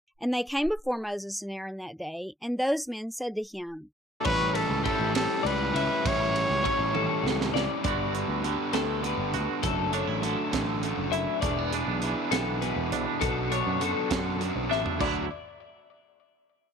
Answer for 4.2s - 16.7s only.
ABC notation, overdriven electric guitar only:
X:1
M:6/8
L:1/8
Q:3/8=67
K:D
V:1 name="Overdriven electric guitar"
[A,,E,G,CE]2 [E,G,CE] [A,,E,G,CE]2 [G,CE] | [A,,E,G,CE]2 [E,G,CE] [A,,E,G,CE]2 [G,CE] | [G,B,DGB] [DGB] [B,DGB] [G,B,DGB] [B,DGB]2 | [F,A,DA] [A,DA] [F,A,DA] [F,A,DA] [F,A,DA]2 |
[E,B,D^G] [B,DG] [E,B,DG] [E,B,DG] [E,B,DG]2 | [B,,F,B,DF] [B,DF] [F,B,DF] [B,,F,B,DF] [F,B,DF]2 | [D,F,A,DF] z4 z |]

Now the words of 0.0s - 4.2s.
And they came before Moses and Aaron that day, and those men said to him,